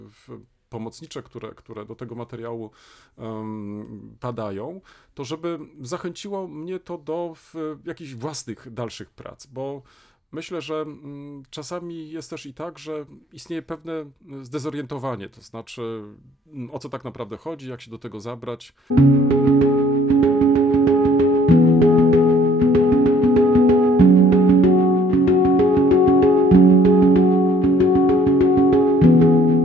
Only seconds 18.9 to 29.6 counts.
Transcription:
handpan
18.97 C#3 C#4
19.31 G#4
19.47 C#4
19.61 G#4
20.10 C#4
20.23 G#4
20.41 C#4
20.55 G#4
20.74 C#4
20.87 G#4
21.05 C#4
21.20 G#4
21.48 E3 B3
21.82 G#4
21.98 B3
22.13 G#4
22.62 B3
22.75 G#4
22.92 C#4
23.06 G#4
23.24 B3
23.36 G#4
23.55 B3
23.69 G#4
23.99 F#3 C#4
24.32 G#4
24.49 C#4
24.64 F#4
25.13 C#4
25.28 F#4
25.45 C#4
25.59 G#4
25.77 C#4
25.91 F#4
26.08 C#4
26.22 G#4
26.51 F#3 C#4
26.85 G#4
27.02 C#4
27.16 F#4
27.64 C#4
27.80 F#4
27.95 C#4
28.09 G#4
28.27 C#4
28.41 F#4
28.57 C#4
28.73 G#4
29.02 E3 B3
29.21 G#4

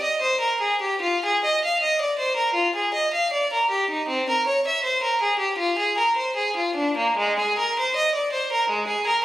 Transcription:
violin
0.03 D#5
0.22 C5
0.40 A#4
0.61 G#4
0.81 G4
1.02 F4
1.25 G#4
1.44 D#5
1.65 F5
1.82 D#5
2.01 D5
2.19 C5
2.36 A#4
2.54 F4
2.75 G#4
2.94 D#5
3.13 F5
3.33 D5
3.53 A#4
3.70 G4
3.90 D#4
4.08 C4
4.29 A#4
4.47 C#5
4.67 E5
4.84 C5
5.03 A#4
5.22 G#4
5.39 G4
5.58 F4
5.78 G#4
5.98 A#4
6.16 C5
6.36 G#4
6.57 F4
6.76 D4
6.97 A#3
7.17 G#3
7.39 G#4
7.59 A#4
7.79 C5
7.96 D#5
8.15 D5
8.33 C5
8.52 A#4
8.70 G#3
8.88 G#4
9.07 A#4

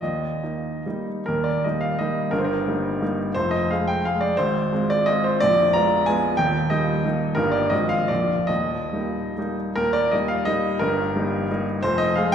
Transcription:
grand piano
0.01 D#2 D#5
0.43 A#3 D#4
0.86 G3 A#3 D#4
1.26 D#1 D#2 A#4
1.44 D5
1.64 G3 A#3 D#4 D#5
1.81 F5
1.99 G3 A#3 D#4 D#5
2.31 G1 G2 A#4
2.38 C5
2.44 A#4
2.68 G3 A#3 D#4
3.02 G3 A#3 D#4
3.34 F1 F2 C5
3.51 D#5
3.70 G#3 G#4 F5
3.88 G5
4.05 G#3 G#4 F5
4.21 D5
4.37 G#1 G#2 C5
4.73 G#3 C4 F4
4.90 D5
5.06 G#3 C4 F4 D#5
5.24 C5
5.40 A#0 A#1 D5
5.73 G#3 B3 F4 A#5
6.06 G#3 B3 F4 G#5
6.37 D#1 D#2 G5
6.70 G3 A#3 D#4 D#5
7.04 G3 A#3 D#4
7.35 G1 G2 G3 A#3 D#4 A#4
7.52 D5
7.70 G#1 G#2 F3 C4 F4 D#5
7.89 F5
8.08 A#0 A#1 F3 A#3 F4 D5
8.47 D#1 D#2 D#5
8.93 G3 A#3 D#4
9.38 G3 A#3 D#4
9.76 D#1 D#2 A#4
9.93 D5
10.11 G3 A#3 D#4 D#5
10.28 F5
10.45 G3 A#3 D#4 D#5
10.79 G1 G2 A#4
11.16 G3 A#3 D#4
11.51 G3 A#3 D#4
11.83 F1 F2 C5
11.98 D#5
12.15 G#3 F4 G#4 F5

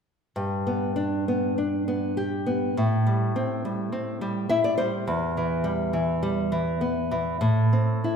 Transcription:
nylon-string guitar
0.36 G2
0.67 B3
0.96 D4
1.28 B3
1.58 D4
1.88 B3
2.17 G4
2.46 B3
2.77 A2
3.07 G3
3.36 C4
3.65 G3
3.92 C4
4.21 G3
4.49 E4 E5
4.64 D5
4.78 G3 C5
5.08 E2
5.37 E3
5.64 G3
5.93 E3
6.23 G3
6.52 E3
6.81 B3
7.11 E3
7.41 A2
7.73 C4
8.04 E4

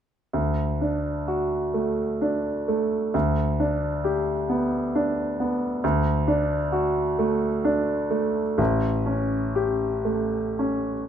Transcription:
grand piano
0.33 D2
0.81 D4
1.28 F#4
1.74 A3
2.21 D4
2.68 A3
3.14 D2
3.60 D4
4.04 G4
4.49 B3
4.95 D4
5.40 B3
5.84 D2
6.28 D4
6.72 F#4
7.19 A3
7.65 D4
8.10 A3
8.58 A1
9.06 C#4
9.55 G4
10.05 A3
10.59 C#4

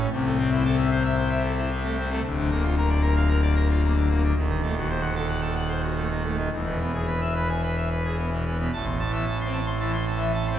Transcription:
pipe organ
0.11 C2 C3
0.25 A3
0.38 C4
0.51 E4
0.65 A4
0.78 E5
0.91 C5
1.04 E5
1.17 C5
1.31 E5
1.44 A4
1.58 E4
1.71 C4
1.84 A3
1.98 C4
2.11 A3
2.23 D1 D2
2.38 D3
2.51 A#3
2.63 F4
2.77 A#4
2.89 D5
3.02 A#4
3.16 F5
3.29 A#4
3.42 D5
3.55 A#4
3.70 F4
3.83 A#3
3.96 D3
4.10 A#3
4.23 D3
4.36 D#1 D#2
4.49 D#3
4.62 A3
4.76 F#4
4.90 C5
5.01 F#5
5.16 A4
5.29 F#5
5.41 A4
5.55 F#5
5.69 C5
5.82 F#4
5.97 A3
6.10 D#3
6.23 A3
6.37 D#3
6.51 E1 E2
6.66 B2
6.79 B3
6.94 G#4
7.07 B4
7.21 E5
7.35 B4
7.49 G#5
7.63 B4
7.76 E5
7.90 B4
8.04 G#4
8.17 B3
8.32 B2
8.45 B3
8.59 B2
8.73 A1 A2 A5
8.86 C6
9.00 A5
9.09 E3
9.14 E5
9.27 A5
9.41 C4 C6
9.53 A5
9.66 C6
9.80 E3 A5
9.93 C6
10.07 A5
10.15 E3
10.21 E5
10.34 A5
10.47 C6
10.51 C4

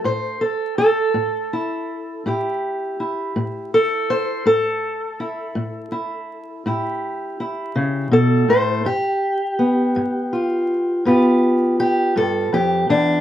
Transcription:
steel-string acoustic guitar
Already playing: A3
0.04 A2 C5
0.41 A4
0.78 A4
1.14 A2
1.53 E4
2.26 A2 E4 G4
3.00 E4
3.36 A2
3.74 A4
4.10 C5
4.46 A2 A4
5.20 E4
5.55 A2
5.92 E4
6.66 A2 E4 G4
7.40 E4
7.76 C#3
8.12 B2 A4
8.48 A2 C5
8.85 G2 G4
9.59 B3
9.96 G2
10.33 F4
11.05 G2 B3 F4 G4
11.80 G4
12.16 G2 A4
12.53 F2 G4
12.89 E2 D4

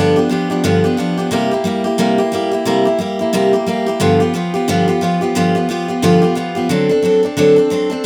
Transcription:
steel-string acoustic guitar
Already playing: G2 D3 F3
0.00 B3 D4 G4
0.16 F3 B3 D4 G4
0.29 F3 B3 D4 G4
0.50 F3 B3 D4 G4
0.64 G2 D3 F3 B3 D4 G4
0.84 F3 B3 D4 G4
0.97 F3 B3 D4 G4
1.18 F3 B3 D4 G4
1.31 C3 G3 A#3 E4 G4
1.51 A#3 E4 G4
1.64 G3 A#3 E4 G4
1.84 A#3 E4 G4
1.98 C3 G3 A#3 E4 G4
2.18 A#3 E4 G4
2.32 G3 A#3 E4 G4
2.51 A#3 E4 G4
2.65 C3 G3 A#3 E4 G4
2.85 A#3 E4 G4
2.99 G3 A#3 E4 G4
3.19 A#3 E4 G4
3.33 C3 G3 A#3 E4 G4
3.53 A#3 E4 G4
3.66 G3 A#3 E4 G4
3.86 A#3 E4 G4
4.00 G2 D3 F3 B3 F4 G4
4.20 F3 B3 F4 G4
4.34 F3 B3 F4 G4
4.54 F3 B3 F4 G4
4.68 G2 D3 F3 B3 F4 G4
4.88 F3 B3 F4 G4
5.01 F3 B3 F4 G4
5.21 F3 B3 F4 G4
5.35 G2 D3 F3 B3 F4 G4
5.55 F3 B3 F4 G4
5.69 F3 B3 F4 G4
5.88 F3 B3 F4 G4
6.02 G2 D3 F3 B3 F4 G4
6.22 F3 B3 F4 G4
6.35 F3 B3 F4 G4
6.55 F3 B3 F4 G4
6.69 D3 F#3 C4 D4 A4
6.89 C4 D4 A4
7.03 F#3 C4 D4 A4
7.23 C4 D4 A4
7.37 D3 F#3 C4 D4 A4
7.56 C4 D4 A4
7.70 F#3 C4 D4 A4
7.90 C4 D4 A4

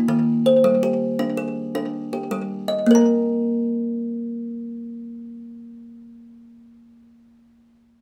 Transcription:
kalimba
Already playing: D#4
0.08 D#3
0.46 C5
0.64 G3
0.83 G4
1.19 D4
1.37 G#4
1.75 D4
2.13 G4
2.31 G3
2.68 D#5
2.86 A#3
2.91 A#4
2.95 A#5

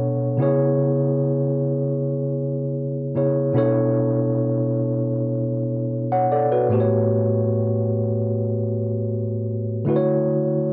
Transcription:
tine electric piano
Already playing: B2 B3 D4 A4 C#5
0.38 C#3 B3 E4 G#4
0.42 C#5
3.15 C#3 B3 E4 G#4 C#5
3.53 B2 B3 D4 E4 A4
3.58 C#5
6.12 C#5 F#5
6.32 A4 D5
6.52 F#4 B4
6.69 A2 A3 B3 F#4 G4
6.74 C5
6.80 C#5
9.85 D3 A3 E4 F#4
9.90 B4
9.96 C#5

